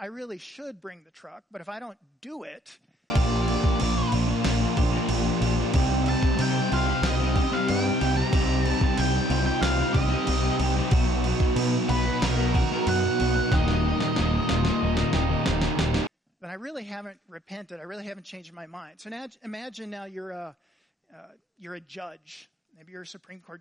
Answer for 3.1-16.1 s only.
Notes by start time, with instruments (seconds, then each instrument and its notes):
Already playing: lead electric guitar D5
3.14 picked electric bass A#1, overdriven electric guitar A#2 F3 A#3 D4 F4, clean electric guitar G4, kick, crash
3.48 overdriven electric guitar F3 A#3 D4 F4, crash
3.62 distorted electric guitar F3 A#3, kick
3.80 picked electric bass A#1, overdriven electric guitar A#2 F3 A#3 D4 F4, crash
4.12 picked electric bass A#1, distorted electric guitar A#2, overdriven electric guitar F3 A#3 D4 F4, crash
4.28 overdriven electric guitar A#3 D4 F4, muted distorted electric guitar stroke
4.44 picked electric bass A#1, overdriven electric guitar F3 A#3 D4 F4, snare, crash
4.61 distorted electric guitar F3, overdriven electric guitar A#3 D4 F4
4.76 picked electric bass A#1, overdriven electric guitar F3 A#3 D4, clean electric guitar G4, muted distorted electric guitar stroke, kick, crash
4.80 overdriven electric guitar F4
4.92 distorted electric guitar F3 A#3, overdriven electric guitar F4
4.97 overdriven electric guitar A#3 D4
5.07 picked electric bass A#1, distorted electric guitar A#2, crash
5.11 overdriven electric guitar A#2 F3 A#3 D4 F4
5.41 picked electric bass A#1, distorted electric guitar A#2, overdriven electric guitar F3 A#3, clean electric guitar G4, snare, crash
5.46 overdriven electric guitar D4 F4
5.57 distorted electric guitar F3 A#3
5.61 overdriven electric guitar A#3 D4 F4
5.72 picked electric bass C2, distorted electric guitar C3 G3, kick, crash
5.77 overdriven electric guitar C3 G3 C4 D#4 G4
6.06 overdriven electric guitar G3, lead electric guitar A5, crash
6.11 overdriven electric guitar C4 D#4 G4
6.21 distorted electric guitar G3 C4, kick
6.36 distorted electric guitar C3, picked electric bass C3, crash
6.41 overdriven electric guitar C3 G3 C4 D#4 G4, lead electric guitar G5
6.70 picked electric bass C2, distorted electric guitar C3, overdriven electric guitar G3 C4, clean electric guitar F4, lead electric guitar F5, crash
6.74 overdriven electric guitar D#4 G4
6.88 overdriven electric guitar D#4 G4, muted distorted electric guitar stroke
6.92 overdriven electric guitar C4
7.02 picked electric bass C2, overdriven electric guitar G3, snare, crash
7.06 overdriven electric guitar C4 D#4 G4, lead electric guitar D#5
7.21 distorted electric guitar G3, overdriven electric guitar C4 D#4 G4
7.36 overdriven electric guitar G3 C4, muted distorted electric guitar stroke, kick, crash
7.40 overdriven electric guitar D#4 G4
7.53 distorted electric guitar G3, overdriven electric guitar C4 D#4 G4, lead electric guitar F5
7.68 picked electric bass G2, overdriven electric guitar C3 G3 C4 D#4 G4, lead electric guitar G5, crash
8.00 picked electric bass C2, distorted electric guitar C3, overdriven electric guitar G3 C4 D#4 G4, crash
8.17 distorted electric guitar G3, overdriven electric guitar C4 D#4 G4, lead electric guitar A#5
8.33 picked electric bass C2, overdriven electric guitar C3 G3 C4 D#4 G4, kick, crash
8.65 overdriven electric guitar G3 C4 D#4, lead electric guitar A5, crash
8.69 overdriven electric guitar G4
8.81 distorted electric guitar G3 C4, lead electric guitar A5, kick
8.98 picked electric bass C2, overdriven electric guitar C3 G3 C4 D#4 G4, lead electric guitar G5, crash
9.29 picked electric bass C2, distorted electric guitar C3, overdriven electric guitar G3 C4 D#4, clean electric guitar F4, crash
9.34 overdriven electric guitar G4
9.46 overdriven electric guitar D#4 G4, lead electric guitar G5, muted distorted electric guitar stroke
9.50 overdriven electric guitar C4
9.61 picked electric bass C2, overdriven electric guitar G3, lead electric guitar F5, snare, crash
9.65 overdriven electric guitar C4 D#4 G4
9.77 distorted electric guitar G3 C4, overdriven electric guitar D#4 G4
9.82 overdriven electric guitar C4
9.94 picked electric bass C2, overdriven electric guitar G3 C4 D#4 G4, lead electric guitar D#5, muted distorted electric guitar stroke, kick, crash
10.08 distorted electric guitar G3 C4, overdriven electric guitar G4
10.14 overdriven electric guitar C4 D#4
10.27 picked electric bass C2, overdriven electric guitar C3 G3 C4 D#4 G4, crash
10.59 picked electric bass C2, distorted electric guitar C3, overdriven electric guitar G3 C4, crash
10.63 overdriven electric guitar D#4 G4
10.77 distorted electric guitar G3, overdriven electric guitar C4 D#4 G4
10.91 picked electric bass B1, overdriven electric guitar B2 F#3 B3 D#4 F#4, kick, crash
11.24 overdriven electric guitar F#3 B3 D#4, crash
11.28 overdriven electric guitar F#4
11.39 distorted electric guitar F#3 B3, kick
11.56 picked electric bass B2, overdriven electric guitar B2 F#3 B3 D#4 F#4, crash
11.89 picked electric bass B1, distorted electric guitar B2, overdriven electric guitar F#3 B3 D#4, lead electric guitar B4, crash
11.93 overdriven electric guitar F#4
12.05 overdriven electric guitar B3 D#4 F#4, muted distorted electric guitar stroke
12.21 picked electric bass B1, overdriven electric guitar F#3 B3 D#4 F#4, lead electric guitar A#4, snare, crash
12.38 distorted electric guitar F#3, overdriven electric guitar B3 D#4 F#4
12.54 overdriven electric guitar F#3 B3 D#4 F#4, muted distorted electric guitar stroke, kick, crash
12.70 distorted electric guitar F#3, overdriven electric guitar B3 D#4 F#4
12.87 picked electric bass F#2, overdriven electric guitar B2 F#3 B3 D#4 F#4, lead electric guitar F#5, crash
13.19 picked electric bass B1, distorted electric guitar B2, overdriven electric guitar F#3 B3 D#4 F#4, crash
13.34 overdriven electric guitar B3 D#4 F#4
13.39 distorted electric guitar F#3
13.52 picked electric bass D#1, overdriven electric guitar D#2 A#2 D#3 G3 A#3 D#4, clean electric guitar G4, lead electric guitar D#5, kick, snare
13.68 snare
13.84 overdriven electric guitar D#3 G3 A#3 D#4
14.00 distorted electric guitar A#2 D#3, snare
14.16 picked electric bass D#1, overdriven electric guitar D#2 A#2 D#3 G3 A#3 D#4, snare
14.49 picked electric bass D#1, distorted electric guitar D#2 A#2, overdriven electric guitar D#3 G3 A#3, clean electric guitar F4, snare
14.53 overdriven electric guitar D#4
14.65 overdriven electric guitar D#3 G3 A#3 D#4, muted distorted electric guitar stroke, snare
14.82 picked electric bass D#1, overdriven electric guitar D#3 G3 A#3 D#4
14.97 distorted electric guitar A#2, overdriven electric guitar D#3 G3 A#3 D#4, snare
15.13 picked electric bass D#1, overdriven electric guitar D#3 G3 A#3 D#4, clean electric guitar G4, muted distorted electric guitar stroke, snare
15.30 distorted electric guitar A#2, overdriven electric guitar D#3 G3 A#3 D#4
15.46 picked electric bass D#1, overdriven electric guitar D#2 A#2 D#3 G3 A#3 D#4, snare
15.62 snare
15.76 picked electric bass D#1, distorted electric guitar D#2 A#2, overdriven electric guitar D#3 G3, clean electric guitar G4, snare
15.81 overdriven electric guitar A#3 D#4
15.94 distorted electric guitar A#2, overdriven electric guitar D#3 G3 A#3 D#4, snare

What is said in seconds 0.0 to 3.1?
I really should bring the truck, but if I don't do it,